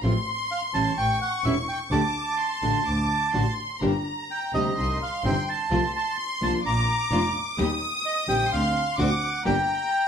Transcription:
0.03 double bass A1, nylon-string guitar F3 A3 C4 F4, violin section C6
0.51 bandoneon F5
0.74 double bass A1, nylon-string guitar E3 G3 C#4 E4, bandoneon A5
0.96 double bass A1, bandoneon G5, violin section C#6
1.21 bandoneon F#5
1.44 double bass E1, nylon-string guitar E3 G3 C#4 E4, bandoneon E5
1.68 bandoneon G5
1.90 double bass D2, nylon-string guitar D3 A3 D4 G4, bandoneon A5, violin section D6
2.38 violin section C6
2.62 double bass A1, nylon-string guitar D3 A3 D4 F#4
2.86 double bass D2, violin section D6
3.33 double bass A1, nylon-string guitar D3 A3 D4 F#4, violin section C6
3.81 double bass G1, nylon-string guitar D3 G3 A#3 D4 G4, string section G3 A#3 D4, violin section A#5
4.31 bandoneon G5
4.53 double bass D2, nylon-string guitar C3 D#3 G3 C4 G4, string section G3 A#3 D4, bandoneon D#5
4.76 double bass C2, string section G3 C4 D#4, violin section C6
5.03 bandoneon F5
5.24 double bass G1, nylon-string guitar C3 D#3 G3 C4 G4, string section G3 C4 D#4, bandoneon G5
5.49 bandoneon A5
5.70 double bass C2, nylon-string guitar C3 F3 A3 C4 F4, string section A3 C4 F4, violin section C6
5.96 bandoneon A5
6.19 bandoneon C6
6.41 double bass C2, nylon-string guitar F3 A#3 D4 F4, string section A3 C4 F4, bandoneon A5
6.64 double bass A#1, string section A#3 D4 F4, bandoneon A#5, violin section D6
7.11 double bass F1, nylon-string guitar F3 A#3 D4 F4, string section A#3 D4 F4
7.58 double bass D#2, nylon-string guitar D#3 G3 A#3 D#4 G4, string section A#3 D#4 G4, violin section D#6
8.05 bandoneon D#5
8.27 double bass A#1, nylon-string guitar D3 G3 C4 G4, string section A#3 D#4 G4, bandoneon G5
8.51 double bass D2, string section C4 D4 G4, bandoneon F5, violin section C6
8.97 double bass D2, nylon-string guitar D3 A3 C4 F#4, string section C4 D4 F#4, bandoneon F#5, violin section D6
9.45 double bass G1, nylon-string guitar D3 G3 A#3 D4 G4, string section A#3 D4 G4, bandoneon G5, violin section A#5

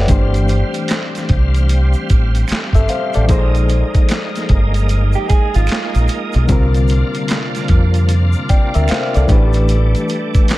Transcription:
Already playing: reed electric piano F#4 G4 A4 B4 C#5 D5 E5 F#5 G5
0.07 fingered electric bass G1, reed electric piano E3 A3 D4 G4, tonewheel organ G3 C4 F5, kick, closed hi-hat, shaker
0.12 reed electric piano C5
0.34 closed hi-hat, shaker
0.48 closed hi-hat, shaker
0.74 closed hi-hat, shaker
0.88 finger snap, snare, clap, closed hi-hat, shaker
1.15 snare, closed hi-hat, shaker
1.29 fingered electric bass C2, kick, closed hi-hat
1.54 closed hi-hat, shaker
1.69 closed hi-hat, shaker
1.93 shaker
2.09 fingered electric bass A1, kick, closed hi-hat, shaker
2.35 closed hi-hat, shaker
2.48 finger snap, muted fingered electric bass stroke, closed hi-hat, shaker
2.52 snare, clap
2.73 fingered electric bass G1, reed electric piano A4 E5, kick, closed hi-hat, shaker
2.89 reed electric piano C5 F5, closed hi-hat, shaker
3.13 fingered electric bass A1, reed electric piano A4 D5, closed hi-hat, shaker
3.26 reed electric piano F3 A#3 D#4 G#4, tonewheel organ G#3 A#3 D#4, kick, closed hi-hat, shaker
3.30 fingered electric bass A#1, reed electric piano C5
3.55 closed hi-hat, shaker
3.69 closed hi-hat, shaker
3.94 kick, closed hi-hat, shaker
4.09 finger snap, snare, clap, closed hi-hat, shaker
4.35 snare, closed hi-hat, shaker
4.49 fingered electric bass G1, kick, closed hi-hat
4.74 closed hi-hat, shaker
4.89 closed hi-hat, shaker
5.13 clean electric guitar G4, shaker
5.29 clean electric guitar G#4, muted fingered electric bass stroke, kick, closed hi-hat, shaker
5.54 fingered electric bass G#1, clean electric guitar F4, closed hi-hat, shaker
5.67 finger snap, closed hi-hat, shaker
5.72 snare, clap
5.95 fingered electric bass A#1, closed hi-hat, shaker
6.08 closed hi-hat, shaker
6.33 fingered electric bass B1, closed hi-hat, shaker
6.47 fingered electric bass C2, tonewheel organ C3 D4 F4, reed electric piano D3 G3 C4 F4, kick, closed hi-hat, shaker
6.52 reed electric piano A#4
6.74 closed hi-hat, shaker
6.88 closed hi-hat, shaker
7.14 closed hi-hat, shaker
7.28 finger snap, snare, clap, closed hi-hat, shaker
7.55 snare, closed hi-hat, shaker
7.68 fingered electric bass F2, kick, closed hi-hat
7.94 closed hi-hat, shaker
8.09 closed hi-hat, shaker
8.33 shaker
8.49 reed electric piano D5 G5, muted fingered electric bass stroke, kick, closed hi-hat, shaker
8.74 fingered electric bass D2, reed electric piano A#4 E5, closed hi-hat, shaker
8.88 reed electric piano C5 F5, finger snap, muted fingered electric bass stroke, closed hi-hat, shaker
8.92 snare, clap
9.14 fingered electric bass C2, reed electric piano A4 D5, closed hi-hat, shaker
9.27 fingered electric bass A1, reed electric piano E3 A3 D4 G4, tonewheel organ G3 A3, kick, closed hi-hat, shaker
9.32 reed electric piano B4
9.53 closed hi-hat, shaker
9.69 closed hi-hat, shaker
9.95 closed hi-hat, shaker
10.09 closed hi-hat, shaker
10.34 kick, closed hi-hat, shaker
10.48 finger snap, snare, clap, closed hi-hat, shaker

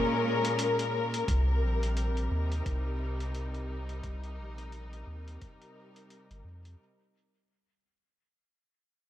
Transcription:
Already playing: string section A#2 G#3 C#4 A#4
0.45 closed hi-hat
0.59 closed hi-hat
0.79 closed hi-hat
1.14 closed hi-hat
1.28 sub bass C2, string section C3, kick, closed hi-hat
1.53 string section G3
1.62 sub bass A#1
1.83 closed hi-hat
1.97 closed hi-hat
2.17 closed hi-hat
2.31 sub bass D#2, string section D#4
2.52 closed hi-hat
2.66 sub bass C2, kick, closed hi-hat
3.20 closed hi-hat
3.35 closed hi-hat
3.54 closed hi-hat
3.89 closed hi-hat
4.03 sub bass C2, kick, closed hi-hat
4.24 closed hi-hat
4.38 sub bass A#1
4.58 closed hi-hat
4.72 closed hi-hat
4.93 closed hi-hat
5.07 sub bass D#2
5.28 closed hi-hat
5.41 kick, closed hi-hat
5.62 closed hi-hat
5.96 closed hi-hat
6.10 closed hi-hat
6.30 sub bass G1, closed hi-hat
6.44 sub bass F2
6.65 closed hi-hat

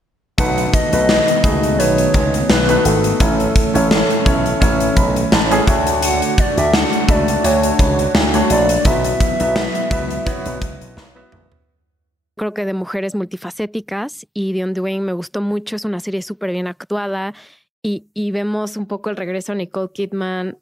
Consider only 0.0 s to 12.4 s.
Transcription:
0.38 slap bass B1, grand piano B2 A3 D#4 F#4 B4, analog synth pad D#3 A3 B3, soft synth lead F#5, kick, closed hi-hat
0.58 closed hi-hat
0.73 soft synth lead D#5, kick, closed hi-hat
0.92 slap bass B1, grand piano A3 D#4 F#4 B4, closed hi-hat
1.09 snare
1.28 closed hi-hat
1.43 slap bass C#2, grand piano A3 D#4 F#4 G#4, kick, closed hi-hat
1.63 closed hi-hat
1.78 slap bass B1, grand piano A3 D#4 F#4 B4, soft synth lead C#5, closed hi-hat
1.98 closed hi-hat
2.14 slap bass C#2, kick, closed hi-hat
2.34 closed hi-hat
2.49 slap bass B1, soft synth lead B4, snare
2.68 grand piano A3 D#4 F#4 B4, closed hi-hat
2.84 slap bass G#1, soft synth lead A4, closed hi-hat
3.04 closed hi-hat
3.19 slap bass A1, grand piano A2 A3 C#4 E4 C#5, analog synth pad E3 C#4, kick, closed hi-hat
3.40 closed hi-hat
3.56 kick, closed hi-hat
3.74 slap bass A1, grand piano A3 C#4 E4 C#5, closed hi-hat
3.91 snare
4.10 closed hi-hat
4.25 slap bass B1, grand piano A3 C#4 E4 C#5, kick, closed hi-hat
4.46 closed hi-hat
4.60 slap bass A1, grand piano A3 C#4 E4 C#5, kick, closed hi-hat
4.80 closed hi-hat
4.96 slap bass B1, grand piano B5, kick, closed hi-hat
5.16 closed hi-hat
5.32 slap bass A1, grand piano A5, snare
5.51 grand piano A3 C#4 E4 G#4 G#5, closed hi-hat
5.66 slap bass D2, grand piano D3 A3 D4 F#4 C#5 F#5, analog synth pad D4 F#4, kick, closed hi-hat
5.87 closed hi-hat
6.03 soft synth lead F#5, closed hi-hat
6.22 closed hi-hat
6.38 soft synth lead D5, kick, closed hi-hat
6.57 slap bass D2, grand piano A3 D4 F#4 D5, soft synth lead E5, closed hi-hat
6.74 soft synth lead F#5, snare
6.93 closed hi-hat
7.08 slap bass C#2, grand piano A3 D4 F#4 E5, soft synth lead D5, kick, closed hi-hat
7.28 closed hi-hat
7.43 slap bass D2, grand piano A3 D4 F#4 C#5, soft synth lead C#5, closed hi-hat
7.63 closed hi-hat
7.79 slap bass C#2, kick, closed hi-hat
7.99 closed hi-hat
8.15 slap bass D2, snare
8.34 grand piano A3 D4 F#4 C#5, closed hi-hat
8.50 slap bass A#1, soft synth lead D5, closed hi-hat
8.69 closed hi-hat
8.85 slap bass B1, grand piano B2 B3 E4 F#4 E5, analog synth pad F#3 B3 E4, soft synth lead E5, kick, closed hi-hat
9.04 closed hi-hat
9.20 kick, closed hi-hat
9.40 slap bass B1, grand piano B3 E4 F#4 E5, closed hi-hat
9.56 snare
9.75 closed hi-hat
9.90 slap bass C#2, grand piano B3 E4 F#4 E5, kick, closed hi-hat
10.10 closed hi-hat
10.26 grand piano B3 E4 F#4 C#5, kick, closed hi-hat
10.46 slap bass B1, closed hi-hat
10.62 slap bass C#2, kick, closed hi-hat
10.81 slap bass B1, closed hi-hat
10.97 slap bass B1, snare
11.15 grand piano B3 E4 F#4 E5
11.32 slap bass A#1, mid tom
11.52 floor tom

